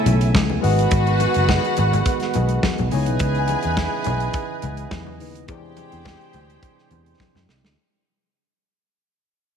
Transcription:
Already playing: C#3 A3 B3 C#4 E4 G#4 A4 B4 C#5 E5 G#5
0.06 B1, closed hi-hat, muted conga, low conga
0.21 closed hi-hat
0.35 C#2, kick, snare, high conga
0.50 high conga
0.61 G#1 D#3 G#3 B3 F#4 G#4 B4 D#5 F#5, open hi-hat
0.79 closed hi-hat
0.91 G#1, kick, closed hi-hat
1.07 closed hi-hat
1.20 closed hi-hat, muted conga
1.34 F#1, closed hi-hat
1.49 kick, snare, high conga
1.65 closed hi-hat
1.77 G#1, closed hi-hat, muted conga
1.93 closed hi-hat, low conga
2.06 kick, closed hi-hat
2.20 snare, closed hi-hat
2.34 B1 G#3 G#4 B4 D#5 F#5, closed hi-hat, muted conga, low conga
2.49 closed hi-hat
2.63 kick, snare, high conga
2.78 B1, closed hi-hat, high conga
2.91 C#2 C#3 E3 B3 D#4 E4 G#4 B4 C#5 D#5 G#5, open hi-hat
3.06 B1, closed hi-hat
3.19 C#2, kick, closed hi-hat
3.35 closed hi-hat
3.48 closed hi-hat, muted conga
3.63 E2, closed hi-hat
3.77 kick, snare, high conga
4.04 B1, closed hi-hat, muted conga, low conga
4.20 closed hi-hat
4.33 kick, closed hi-hat
4.62 C#2, closed hi-hat, muted conga, low conga
4.77 closed hi-hat
4.91 E2, kick, snare, high conga
5.07 high conga
5.20 D#2 C#3 B3 D#4 E4 B4, open hi-hat
5.35 closed hi-hat
5.47 E2 C3 E3 G#3 C4 D4 E4 G4 G#4 C5 D5 G5, kick, closed hi-hat
5.77 closed hi-hat, muted conga
5.92 E2, closed hi-hat
6.05 kick, snare, high conga
6.21 closed hi-hat
6.33 D2, closed hi-hat, muted conga
6.50 closed hi-hat
6.63 kick, closed hi-hat
6.78 snare
6.91 E2, closed hi-hat, muted conga, low conga
7.06 closed hi-hat
7.20 kick, snare, high conga
7.35 F#2, snare, high conga
7.49 C2, snare
7.64 D2, snare

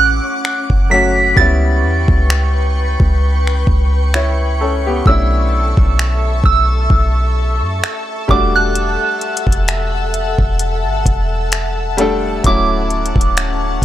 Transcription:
Already playing: A1 C#4 F#5 D6
0.00 F#6
0.45 finger snap
0.70 F#1, kick
0.90 F#3 A3 C#4 F#4 B6
1.36 C#2 G3 B3 C#4 E4 B4 G5 C#6 A6, kick
1.83 E2
2.08 C#2, kick
2.30 finger snap
3.00 C#2, kick
3.47 finger snap
3.67 C#2, kick
4.14 E4 C#5, finger snap
4.61 C#4 A4
4.86 B3 G4
5.05 B1 A3 C#4 D4 E4 A4 E5 A5 E6, kick
5.77 B1, kick
5.99 finger snap
6.44 B1 E6, kick
6.90 B1, kick
7.62 F#2
7.84 finger snap
8.28 E1 G3 A3 D4 F#4 E5 F#5 D6, kick
8.56 F#6
8.75 closed hi-hat
9.21 closed hi-hat
9.37 closed hi-hat
9.47 E1, kick
9.52 closed hi-hat
9.68 finger snap, closed hi-hat
10.14 closed hi-hat
10.39 E1, kick
10.59 closed hi-hat
10.85 G1
11.06 E1, kick, closed hi-hat
11.52 finger snap, closed hi-hat
11.97 G3 A3 D4 A4, closed hi-hat
12.43 D1 F#3 A3 C#4 E4 F#5 D6, kick, closed hi-hat
12.90 closed hi-hat
13.06 closed hi-hat
13.16 D1, kick
13.21 closed hi-hat
13.37 finger snap, closed hi-hat

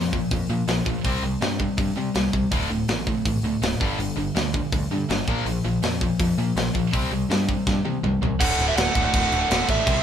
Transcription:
Already playing: F2 A#2 F3
0.13 A#2 F3, kick
0.31 F2 A#2 F3, kick, open hi-hat
0.50 A#2 F3
0.68 A#1 A#2 F3, snare, open hi-hat
0.85 A#1 A#2 F3, kick
1.04 C2 C3 G3 C4, kick, open hi-hat
1.23 C2 C3 G3
1.41 G2 C3 G3, snare, open hi-hat
1.59 C3 G3, kick
1.77 G2 C3 G3, kick, open hi-hat
1.96 C3 G3
2.15 C2 C3 G3, snare, open hi-hat
2.33 C2 C3 G3, kick
2.51 D1 D2 A2 D3, kick, open hi-hat
2.70 D1 D2 A2
2.88 A1 D2 A2, snare, open hi-hat
3.07 D2 A2, kick
3.25 A1 D2 A2, kick, open hi-hat
3.43 D2 A2
3.62 D1 D2 A2, snare, open hi-hat
3.80 G1 G2 D3 G3, kick
3.98 G1 G2 D3, open hi-hat
4.17 G1 G2 D3
4.35 D2 G2 D3, snare, open hi-hat
4.54 G2 D3, kick
4.72 D2 G2 D3, kick, open hi-hat
4.91 G2 D3
5.09 G1 G2 D3, snare, open hi-hat
5.28 A#1 A#2 F3 A#3, kick
5.46 A#1 A#2 F3, open hi-hat
5.64 A#1 A#2 F3
5.82 F2 A#2 F3, snare, open hi-hat
6.01 A#2 F3, kick
6.19 F2 A#2 F3, kick, open hi-hat
6.38 A#2 F3
6.56 A#1 A#2 F3, snare, open hi-hat
6.75 A#1 A#2 F3, kick
6.93 C2 C3 G3 C4, kick, open hi-hat
7.12 C2 C3 G3
7.29 G2 C3 G3, snare, open hi-hat
7.48 C3 G3, kick
7.67 G2 C3 G3, kick, snare
7.85 C3 G3, high tom
8.03 C2 C3 G3, mid tom
8.22 C2 C3 G3, floor tom
8.39 D1 D2 A2 D3 A3 F#4 F#5, kick, crash
8.59 D1, crash
8.69 E5
8.77 D1 F#5, snare, crash
8.95 D1 D2 A2 D3, kick, crash
9.05 F#5
9.14 D1, kick, crash
9.31 D1 D2 A2 D3 A3 F#4, crash
9.41 F#5
9.48 D1 D2 A2 D3 A3 F#4, snare, crash
9.69 A1 E5, kick, crash
9.85 C2 C3 G3 C4 E4 G4 C5, kick, crash

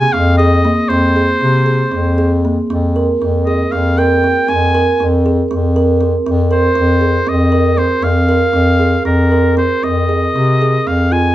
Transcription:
Already playing: G#5
0.13 F2 C4 F5
0.38 G#4 D#5
0.65 A#3
0.89 F2 C4 C5
1.16 G#4
1.41 C3 C4
1.66 G#4
1.91 F2 C4
2.18 G#4
2.45 A#3
2.70 F2 C4
2.96 A#4
3.21 F2 C4
3.46 G#4 D#5
3.71 F2 C4 F5
3.98 A#4 G5
4.24 C4
4.48 F2 C4 G#5
4.75 A#4
5.00 F2 C4
5.26 G#4
5.51 F2 C4
5.76 A#4
6.01 C4
6.26 F2 C4
6.51 A#4 C5
6.75 F2 C4
7.01 G#4
7.27 F2 C4 D#5
7.52 A#4
7.78 C4 C5
8.02 F2 C4 F5
8.29 A#4
8.53 F2 C4
8.79 G#4
9.05 F2 C4 A#4
9.31 A#4
9.57 C4 C5
9.84 F2 C4 D#5
10.09 G#4
10.35 C3 C4
10.62 G#4
10.87 F2 C4 F5
11.12 F4 G#5

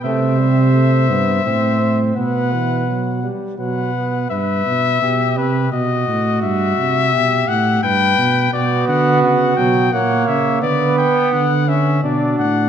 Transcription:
0.04 C3 A3 C5 E5
0.39 G3
0.74 A3
1.10 G2 B3
1.45 A2 C4 C5
1.81 C4
2.16 B2 B3 B4 F#5
2.52 E3
2.88 F#3
3.23 G3
3.59 B2 F#3 B4 F#5
3.95 B3
4.30 G2 B4 E5
4.66 B2
5.02 B2 G4
5.37 C3 B4
5.72 B2 F#4 D#5
6.07 A2
6.42 G2 E5
6.78 C3
7.13 B2 G4
7.48 A2 F#5
7.83 G2 B4 G5
8.18 B2
8.53 B2 B3 F#4 D5
8.88 D3 F#5
9.22 C#3 F#5
9.57 B2 F#3 G5
9.92 A#2 A#3 C#5 F#5
10.27 C#3 E5
10.62 D3 B3 B4 D5
10.98 G5
11.33 D3 F#5
11.68 C#4 E5
12.03 B2 D4 F#4 D5
12.39 A2 F#5

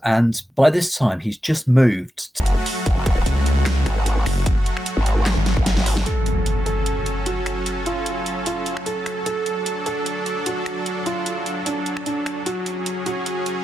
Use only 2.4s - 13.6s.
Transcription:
Already playing: F#1 F#3 A3 F#4
2.46 closed hi-hat
2.66 open hi-hat
2.86 F#1, kick, closed hi-hat
3.06 kick, closed hi-hat
3.26 C#2, closed hi-hat
3.46 closed hi-hat
3.66 snare, clap, closed hi-hat
3.86 G#1, finger snap, closed hi-hat
4.06 closed hi-hat
4.26 F#1, finger snap, open hi-hat
4.46 kick, closed hi-hat
4.66 closed hi-hat
4.77 finger snap
4.86 closed hi-hat
4.97 G#1
5.06 closed hi-hat
5.26 snare, clap, closed hi-hat
5.37 G#1
5.46 snare, closed hi-hat
5.57 G#1, kick
5.66 snare, closed hi-hat
5.77 snare
5.86 open hi-hat
5.97 snare
6.06 F#3 C#4 A4, closed hi-hat, impact
6.26 closed hi-hat
6.46 closed hi-hat
6.66 A4, closed hi-hat
6.86 closed hi-hat
7.06 closed hi-hat
7.26 F#4, closed hi-hat
7.46 finger snap, closed hi-hat
7.66 closed hi-hat
7.86 F4, closed hi-hat
8.06 closed hi-hat
8.26 closed hi-hat
8.46 F4, closed hi-hat
8.66 closed hi-hat
8.77 finger snap
8.86 A4, closed hi-hat
9.06 finger snap, closed hi-hat
9.26 D4 A4, closed hi-hat
9.46 closed hi-hat
9.66 closed hi-hat
9.86 A4, closed hi-hat
10.06 closed hi-hat
10.26 closed hi-hat
10.46 F#4, closed hi-hat
10.66 finger snap, closed hi-hat
10.86 closed hi-hat
11.06 F4, closed hi-hat
11.26 closed hi-hat
11.46 closed hi-hat
11.66 D4, closed hi-hat
11.86 closed hi-hat
11.97 finger snap
12.06 D4, closed hi-hat
12.26 finger snap, closed hi-hat
12.46 C#4 F#4 G#4, closed hi-hat
12.66 closed hi-hat
12.86 closed hi-hat
13.06 F#4, closed hi-hat
13.26 closed hi-hat
13.46 closed hi-hat

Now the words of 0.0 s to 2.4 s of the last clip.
And by this time, he's just moved